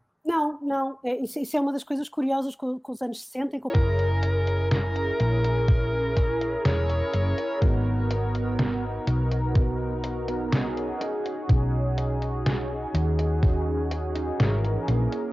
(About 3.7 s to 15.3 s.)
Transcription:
<<
  \new Staff \with { instrumentName = "Lead electric guitar" } { \time 4/4 \key b \major \tempo 4 = 62 ais'4 ais'2 cis''4 | r1 | r1 | }
  \new Staff \with { instrumentName = "Analog polysynth" } { \time 4/4 \key b \major <cis' e' gis' ais'>2. <cis' e' gis' ais'>4 | <b dis' fis' ais'>2. <cis' dis' fis' gis'>4 | <cis' dis' fis' gis'>2. <e cis' gis' ais'>4 | }
  \new Staff \with { instrumentName = "Clean electric guitar" } { \time 4/4 \key b \major r1 | <b fis' ais'>8 r8 <b fis' ais'>16 r8. <b fis' ais'>8 r16 <b fis' ais'>16 r8 <cis' dis' gis'>8~ | <cis' dis' gis'>8. r16 <cis' dis' gis'>16 r8. <cis' dis' gis'>8 r16 <cis' dis' gis'>16 r8 <ais cis' gis'>8 | }
  \new Staff \with { instrumentName = "Fingered electric bass" } { \clef bass \time 4/4 \key b \major fis,,4. ais,,4. e,,8 fis,,8 | gis,,4. b,,2 r8 | b,,4. dis,4. gis,,8 ais,,8 | }
  \new DrumStaff \with { instrumentName = "Drums" } \drummode { \time 4/4 <hh bd>16 hh16 hh16 hh16 <hh sn>16 hh16 hh16 hh16 <hh bd>8 <hh bd>16 hh16 <hh sn>16 hh16 hh16 hh16 | <hh bd>8 hh16 hh16 <hh sn>8 hh16 hh16 <hh bd>8 hh16 hh16 <hh sn>16 hh16 hh16 hh16 | <hh bd>8 hh16 hh16 <hh sn>8 hh16 hh16 <hh bd>8 hh16 hh16 <hh sn>16 hh16 hh16 hh16 | }
>>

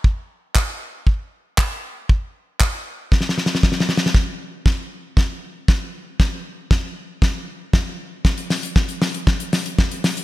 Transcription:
\new DrumStaff \with { instrumentName = "Drums" } \drummode { \time 4/4 \tempo 4 = 117 bd4 <hc bd>4 bd4 <hc bd>4 | bd4 <hc bd>4 \tuplet 3/2 { <bd sn>16 sn16 sn16 sn16 sn16 sn16 <bd sn>16 sn16 sn16 sn16 sn16 sn16 } | <bd sn>4 <bd sn>4 <bd sn>4 <bd sn>4 | <bd sn>4 <bd sn>4 <bd sn>4 <bd sn>4 |
<bd sn>16 hh16 <hho sn>16 hh16 <bd sn>16 hh16 <hho sn>16 hh16 <bd sn>16 hh16 <hho sn>16 hh16 <bd sn>16 hh16 <hho sn>16 hh16 | }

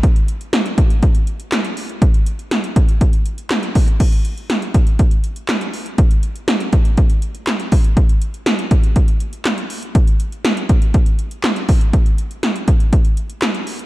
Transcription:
\new DrumStaff \with { instrumentName = "Drums" } \drummode { \time 4/4 \tempo 4 = 121 <hh bd>16 hh16 hh16 hh16 <hh sn>16 hh16 <hh bd>16 hh16 <hh bd>16 hh16 hh16 hh16 <hc hh sn>16 hh16 hho16 hh16 | <hh bd>16 hh16 hh16 hh16 <hh sn>16 hh16 <hh bd>16 hh16 <hh bd>16 hh16 hh16 hh16 <hc hh sn>16 hh16 <hho bd>16 hh16 | <cymc hh bd>16 hh16 hh16 hh16 <hh sn>16 hh16 <hh bd>16 hh16 <hh bd>16 hh16 hh16 hh16 <hc hh sn>16 hh16 hho16 hh16 | <hh bd>16 hh16 hh16 hh16 <hh sn>16 hh16 <hh bd>16 hh16 <hh bd>16 hh16 hh16 hh16 <hc hh sn>16 hh16 <hho bd>16 hh16 |
<hh bd>16 hh16 hh16 hh16 <hh sn>16 hh16 <hh bd>16 hh16 <hh bd>16 hh16 hh16 hh16 <hc hh sn>16 hh16 hho16 hh16 | <hh bd>16 hh16 hh16 hh16 <hh sn>16 hh16 <hh bd>16 hh16 <hh bd>16 hh16 hh16 hh16 <hc hh sn>16 hh16 <hho bd>16 hh16 | <hh bd>16 hh16 hh16 hh16 <hh sn>16 hh16 <hh bd>16 hh16 <hh bd>16 hh16 hh16 hh16 <hc hh sn>16 hh16 hho16 hh16 | }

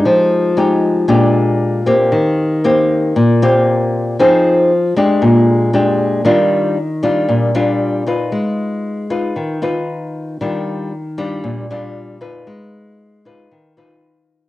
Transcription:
\new Staff \with { instrumentName = "Nylon-string guitar" } { \time 4/4 \key ees \major \tempo 4 = 116 << { <aes ees' g'>4 <aes ees' g'>4 <aes d' g'>4. <bes c' g'>8~ | <bes c' g'>4 <bes c' g'>4 r8 <bes c' g'>4. | <c' ees' aes'>4 r8 <aes d' g'>4. <aes d' g'>4 | <g d' f'>4 r8 <g d' f'>4 <g d' f'>4 <ees' f' ces''>8~ |
<ees' f' ces''>4. <ees' f' ces''>4 <ees' f' ces''>4. | <g d' f'>4 r8 <g d' f'>4 <g d' f'>4 <ees' f' ces''>8~ | <ees' f' ces''>4. <ees' f' ces''>4 <ees' f' ces''>4. | } \\ { f2 bes,2 | ees2 bes,2 | f2 bes,2 | ees2 bes,2 |
aes2 ees2 | ees2 bes,2 | aes2 ees2 | } >> }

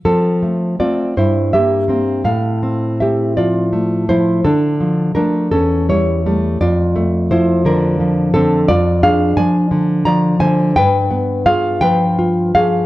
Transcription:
\new Staff \with { instrumentName = "Nylon-string guitar" } { \time 6/8 \key f \major \tempo 4. = 56 << { <c' a'>4 <f' d''>8 <e' c''>8 <g' e''>4 | <a' f''>4 <g' e''>8 <f' d''>4 <e' c''>8 | <d' a'>4 <d' bes'>8 <cis' a'>8 <e' cis''>4 | <f' d''>4 <e' c''>8 <d' bes'>4 <c' a'>8 |
\key g \phrygian <f' d''>8 <aes' f''>8 <d'' aes''>4 <d'' bes''>8 <c'' aes''>8 | <b' g''>4 <aes' f''>8 <b' g''>4 <aes' f''>8 | } \\ { f8 a8 <a c'>8 g,8 bes8 <bes c'>8 | a,8 c'8 a8 f8 a8 f8 | d8 f8 <f a>8 e,8 g8 <g a>8 | f,8 a8 f8 d8 f8 d8 |
f,8 d'8 f8 d8 f8 d8 | g,8 b8 f'8 f8 f'8 f8 | } >> }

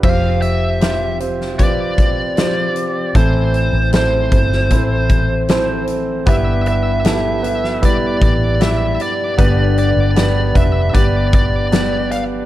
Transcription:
<<
  \new Staff \with { instrumentName = "Lead electric guitar" } { \time 4/4 \key f \lydian \tempo 4 = 77 f''8 e''4 r8 d''2 | c''4 c''2~ c''8 r8 | e''8 e''4. d''8 d''8 e''8 d''8~ | d''8 d''4 e''8 d''8 d''4 f''8 | }
  \new Staff \with { instrumentName = "Grand piano" } { \time 4/4 \key f \lydian <c' f' g' c''>4 <c' f' g' c''>8 <c' f' g' c''>8 <c' f' g' b'>4 <c' f' g' c''>4 | <c' e' a' c''>4 <c' e' a' c''>8 <c' e' a' c''>8 <c' e' a' c''>4 <c' e' a' c''>4 | <b e' g' b'>4 <b e' g' a'>8 <b e' g' b'>8 <b e' g' b'>4 <b e' g' d''>4 | <b d' g' b'>4 <b d' g' b'>8 <b d' g' b'>8 <b d' g' b'>4 <b d' g' b'>4 | }
  \new Staff \with { instrumentName = "Grand piano" } { \clef bass \time 4/4 \key f \lydian c4. r2 r8 | <a, e>4. r2 r8 | <g, g>4. r2 r8 | <g, d>4. r2 r8 | }
  \new Staff \with { instrumentName = "Steel-string acoustic guitar" } { \time 4/4 \key f \lydian <f c' f' g'>2 <f c' f' g'>4 <f c' f' g'>4 | <a, e c' e' a'>4. <c' e' a'>8 <e c' e' a'>4 <e c' e' a'>4 | <g b e' g'>2 <g b e' g'>4 <g b e' g'>4 | <g, d g b d' g'>4. <g b d' g'>8 <g b d' g'>4 <g b d' g'>4 | }
  \new Staff \with { instrumentName = "Fingered electric bass" } { \clef bass \time 4/4 \key f \lydian f,,2~ f,,8 g,,4 r8 | a,,8. a,,8. g,,8 a,,2 | g,,2~ g,,8 a,,4 r8 | g,,8. g,,8. f,,8 g,,2 | }
  \new DrumStaff \with { instrumentName = "Drums" } \drummode { \time 4/4 <cymc bd>8 hh8 <hh sn>8 hh16 sn16 <hh bd>8 <hh bd>8 <hh sn>8 hh8 | <hh bd>8 hh8 <hh sn>8 <hh bd>16 sn16 <hh bd>8 <hh bd>8 <hh sn>8 hh8 | <hh bd>8 hh8 <hh sn>8 hh16 sn16 <hh bd>8 <hh bd>8 <hh sn>8 hh8 | <hh bd>8 hh8 <hh sn>8 <hh bd>8 <hh bd>8 <hh bd>8 <hh sn>8 hh8 | }
>>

